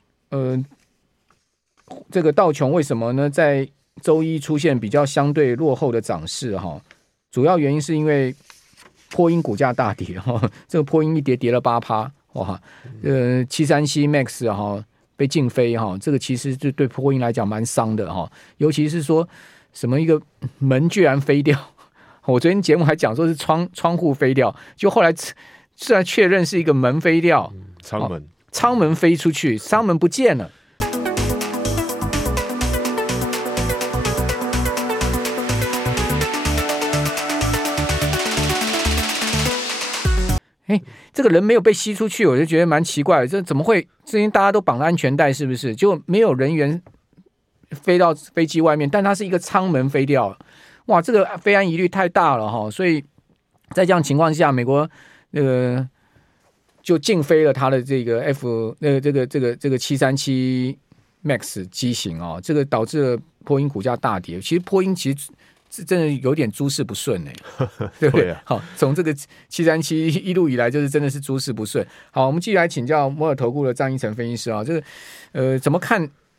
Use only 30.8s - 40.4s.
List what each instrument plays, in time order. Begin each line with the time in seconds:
Already playing: analog synth pad G#3 E4 G#4 D5, riser
30.81 synth pluck G#4, snare, closed hi-hat, shaker
30.93 synth pluck B3, closed hi-hat, shaker
31.05 synth pluck F#4, shaker
31.17 analog synth bass G#1, synth pluck B3, snare, open hi-hat
31.29 synth pluck B3, closed hi-hat, shaker
31.41 snare, closed hi-hat, shaker
31.53 synth pluck B3, closed hi-hat, shaker
31.65 analog synth bass G#1, synth pluck B3, open hi-hat
31.77 synth pluck E4, open hi-hat, shaker
31.89 synth pluck B3, closed hi-hat, shaker
32.01 analog synth bass G#1, synth pluck B3, closed hi-hat, shaker
32.13 analog synth bass F#1, synth pluck D4, snare, open hi-hat
32.25 analog synth bass B1, synth pluck B3, closed hi-hat, shaker
32.37 analog synth pad B3 F#4 A4, synth pluck B4, snare, closed hi-hat, shaker
32.49 synth pluck B3, closed hi-hat, shaker
32.61 analog synth bass B1, synth pluck B3, snare, open hi-hat
32.73 synth pluck B4, closed hi-hat, shaker
32.85 synth pluck B3, snare, closed hi-hat, shaker
32.98 synth pluck A4, shaker
33.09 analog synth bass B1, synth pluck B3, snare, open hi-hat
33.21 synth pluck B3, closed hi-hat, shaker
33.33 snare, closed hi-hat, shaker
33.45 synth pluck B3, shaker
33.57 analog synth bass A1, synth pluck B3, snare, open hi-hat
33.69 synth pluck B4, closed hi-hat, shaker
33.81 synth pluck B3, snare, closed hi-hat, shaker
33.93 analog synth bass B1, synth pluck B3, closed hi-hat, shaker
34.05 analog synth bass B1, synth pluck G#4, snare, open hi-hat
34.17 analog synth bass B1, synth pluck B3, closed hi-hat, shaker
34.29 synth pluck B4, snare, closed hi-hat, shaker
34.41 synth pluck B3, closed hi-hat, shaker
34.53 analog synth bass B1, synth pluck B3, snare, open hi-hat
34.65 synth pluck B4, closed hi-hat, shaker
34.77 synth pluck B3, snare, closed hi-hat, shaker
34.89 synth pluck A4, shaker
35.01 analog synth bass B1, synth pluck B3, snare, open hi-hat
35.13 synth pluck B3, closed hi-hat, shaker
35.25 snare, closed hi-hat, shaker
35.38 synth pluck B3, shaker
35.49 analog synth bass A1, synth pluck B3, snare, open hi-hat
35.61 synth pluck B4, open hi-hat, shaker
35.73 synth pluck B3, snare, closed hi-hat, shaker
35.85 analog synth bass B1, synth pluck B3, closed hi-hat, shaker
35.97 analog synth bass B1, synth pluck G#4, snare, open hi-hat
36.09 analog synth bass D2, synth pluck B3, closed hi-hat, shaker
36.21 analog synth pad D4 E5 F#5, synth pluck A4, snare, closed hi-hat, shaker
36.34 synth pluck D4, snare, closed hi-hat, shaker
36.45 analog synth bass D2, synth pluck D4, snare, open hi-hat
36.58 synth pluck A4, snare, closed hi-hat, shaker
36.69 synth pluck D4, snare, closed hi-hat, shaker
36.81 synth pluck A4, snare, shaker
36.93 analog synth bass D2, synth pluck D4, snare, open hi-hat
37.05 synth pluck D4, snare, closed hi-hat, shaker
37.17 snare, closed hi-hat, shaker
37.29 synth pluck D4, snare, shaker
37.41 analog synth bass A1, synth pluck D4, snare, open hi-hat
37.53 synth pluck A4, snare, closed hi-hat, shaker
37.65 synth pluck D4, snare, closed hi-hat, shaker
37.77 analog synth bass D2, synth pluck D4, snare, closed hi-hat, shaker
37.89 analog synth bass D2, synth pluck F#4, snare, open hi-hat
38.01 analog synth bass D2, synth pluck D4, snare, closed hi-hat, shaker
38.13 synth pluck F#4, snare, closed hi-hat, shaker
38.19 snare
38.25 synth pluck A3, snare, closed hi-hat, shaker
38.31 snare
38.37 analog synth bass D2, synth pluck A3, snare, open hi-hat
38.43 snare
38.49 synth pluck F#4, snare, closed hi-hat, shaker
38.55 snare
38.61 synth pluck A3, snare, closed hi-hat, shaker
38.67 snare
38.73 synth pluck E4, snare, closed hi-hat, shaker
38.79 snare
38.85 analog synth bass D2, synth pluck A3, snare, open hi-hat
38.91 snare
38.97 synth pluck A3, snare, closed hi-hat, shaker
39.03 snare
39.09 snare, closed hi-hat, shaker
39.15 snare
39.21 synth pluck A3, snare, closed hi-hat, shaker
39.27 snare
39.33 analog synth bass D2, synth pluck A3, snare, open hi-hat
39.39 snare
39.45 synth pluck B3, snare, open hi-hat, shaker
39.51 snare
39.69 snare
39.81 snare
39.93 snare
40.05 analog synth pad E4 F#4 A4, synth pluck F#4, kick, closed hi-hat, crash, shaker
40.17 synth pluck F#3, closed hi-hat, shaker
40.29 analog synth bass F#1, synth pluck F#3, mid tom, open hi-hat, high conga, shaker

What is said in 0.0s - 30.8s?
呃，这个道琼为什么呢？在周一出现比较相对落后的涨势哈，主要原因是因为波音股价大跌哈， 这个波音一跌跌了八趴哇，呃七三七 MAX 哈 被禁飞哈，这个其实就对波音来讲蛮伤的哈，尤其是说什么一个门居然飞掉，我昨天节目还讲说是窗窗户飞掉，就后来虽然确认是一个门飞掉，舱门舱门飞出去，舱门不见了。